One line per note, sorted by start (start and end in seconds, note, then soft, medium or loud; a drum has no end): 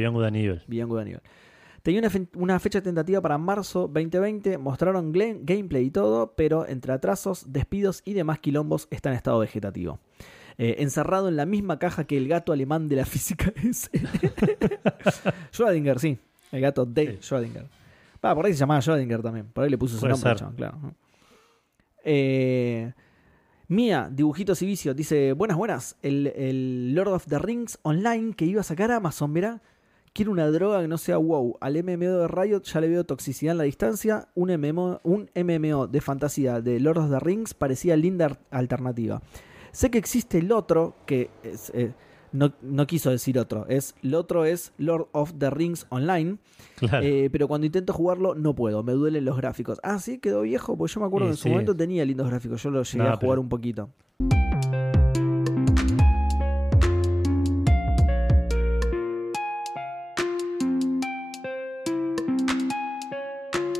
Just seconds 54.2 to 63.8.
54.20 54.31 C4 medium
54.20 54.31 F4 loud
54.20 54.31 F5 loud
54.20 54.31 G#5 loud
54.31 54.51 C2 loud
54.31 55.99 G5 loud
54.31 kick loud
54.31 closed hi-hat medium
54.52 54.92 C3 loud
54.62 closed hi-hat medium
54.73 55.99 C5 medium
54.94 55.64 C3 loud
54.94 kick loud
55.15 55.99 E4 loud
55.15 closed hi-hat medium
55.46 cross-stick medium
55.46 closed hi-hat medium
55.57 55.99 C4 medium
55.67 55.90 C2 loud
55.67 kick loud
55.67 closed hi-hat medium
55.78 clap loud
55.78 closed hi-hat medium
55.88 55.98 C3 loud
55.88 closed hi-hat medium
55.99 56.69 C#2 loud
55.99 57.66 G#5 loud
55.99 kick loud
55.99 closed hi-hat medium
56.30 closed hi-hat medium
56.41 57.67 C#5 medium
56.72 57.63 F2 loud
56.72 kick medium
56.83 57.67 F4 loud
56.83 clap loud
56.83 closed hi-hat medium
57.04 closed hi-hat medium
57.25 57.67 C#4 medium
57.25 closed hi-hat medium
57.46 closed hi-hat medium
57.67 57.87 A#1 loud
57.67 59.34 F5 loud
57.67 kick loud
57.67 closed hi-hat medium
57.88 57.98 A#1 loud
57.98 58.28 A#1 loud
57.98 kick medium
57.98 closed hi-hat medium
58.08 59.34 C#5 medium
58.30 58.90 A#1 loud
58.30 kick loud
58.51 59.35 A#4 medium
58.51 closed hi-hat medium
58.82 cross-stick medium
58.82 closed hi-hat medium
58.92 59.34 F4 medium
59.35 61.02 G#5 loud
59.35 closed hi-hat medium
59.66 closed hi-hat medium
59.76 61.02 F5 medium
60.18 61.02 F4 loud
60.18 clap loud
60.18 closed hi-hat medium
60.39 closed hi-hat medium
60.60 61.02 C4 medium
60.60 closed hi-hat medium
60.81 closed hi-hat medium
61.02 62.70 G5 loud
61.02 closed hi-hat medium
61.34 closed hi-hat medium
61.44 62.70 C5 medium
61.86 62.70 E4 loud
61.86 closed hi-hat medium
62.18 cross-stick medium
62.18 closed hi-hat medium
62.28 62.70 C4 medium
62.39 closed hi-hat medium
62.49 clap loud
62.49 closed hi-hat medium
62.60 closed hi-hat medium
62.70 63.80 G#5 loud
62.70 closed hi-hat medium
63.02 closed hi-hat medium
63.12 63.80 C#5 medium
63.54 63.80 F4 loud
63.54 clap loud
63.54 closed hi-hat medium
63.75 closed hi-hat medium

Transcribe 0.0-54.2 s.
Beyond Good and Evil. Beyond Good and Evil. Tenía una, fe- una fecha tentativa para marzo 2020, mostraron gameplay y todo, pero entre atrasos, despidos y demás quilombos está en estado vegetativo. Eh, encerrado en la misma caja que el gato alemán de la física S. Schrödinger, sí. El gato de Sí. Schrödinger. Va, por ahí se llamaba Schrödinger también. Por ahí le puso su nombre, claro. Eh, Mía, dibujitos y vicios, dice: Buenas, buenas. El, el Lord of the Rings online que iba a sacar Amazon, mirá. Quiero una droga que no sea wow. Al MMO de Riot ya le veo toxicidad en la distancia. Un MMO, un MMO de fantasía de Lord of the Rings parecía linda alternativa. Sé que existe el otro, que es, eh, no, no quiso decir otro. Es, el otro es Lord of the Rings Online. Claro. Eh, pero cuando intento jugarlo no puedo, me duelen los gráficos. Ah, sí, quedó viejo, pues yo me acuerdo Y que en su momento tenía lindos gráficos. Yo lo llegué No, a jugar pero- un poquito.